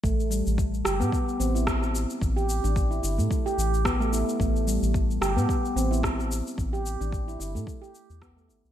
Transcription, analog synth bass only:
X:1
M:4/4
L:1/16
Q:"Swing 16ths" 1/4=110
K:Gmix
V:1 name="Analog synth bass" clef=bass
A,,,3 A,,,3 G,,, A,, z2 A,,,4- A,,, z | A,,,3 A,,,3 G,,, A,, z2 A,,,4- A,,, z | A,,,3 A,,,3 G,,, A,, z2 A,,,4- A,,, z | A,,,3 A,,,3 G,,, A,, z3 E,,3 G,,, C,, |]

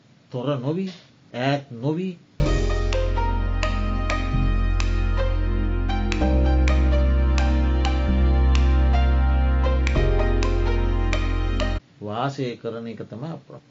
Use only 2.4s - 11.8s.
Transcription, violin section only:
X:1
M:4/4
L:1/16
Q:"Swing 16ths" 1/4=128
K:Fm
V:1 name="Violin section"
e z e z c z B2 z2 e2 z2 e z | z6 z c2 z4 g z2 | g z g z e z =d2 z2 g2 z2 g z | z6 z f2 z4 c z2 |
e z e z c z B2 z2 e2 z2 e z |]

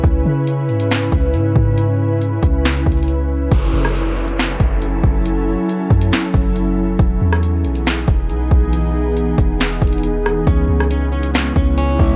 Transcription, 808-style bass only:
X:1
M:4/4
L:1/16
Q:1/4=138
K:F#dor
V:1 name="808-style bass" clef=bass
C,,2 C,4 G,,4 C,,2 G,,2 G,,2- | G,,6 C,,4 C,,6 | F,,,2 F,,,8 F,,,4 F,,,2- | F,,,3 z3 F,,2 z2 F,,,6 |
E,,,2 E,,4 B,,,4 E,,,2 B,,,2 B,,,2- | B,,,6 E,,,4 E,,,6 | C,,2 C,,8 C,,4 C,,2 |]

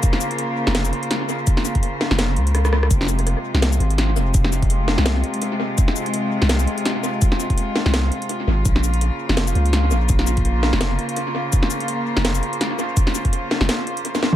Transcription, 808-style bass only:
X:1
M:4/4
L:1/16
Q:"Swing 16ths" 1/4=167
K:Bbdor
V:1 name="808-style bass" clef=bass
z6 z F,,,3 z6 | z6 z F,,,3 D,,6 | F,,,4- F,,, z2 C,,3 A,,,4 F,,,2- | F,,,6- F,,, C,,3 z6 |
z6 z C,,3 z6 | z6 z C,,3 z4 A,,,2 | B,,,4- B,,, z2 F,,,3 D,,4 B,,,2- | B,,,6- B,,, F,,,3 z6 |
z6 z F,,,3 z6 | z6 z F,,, z8 |]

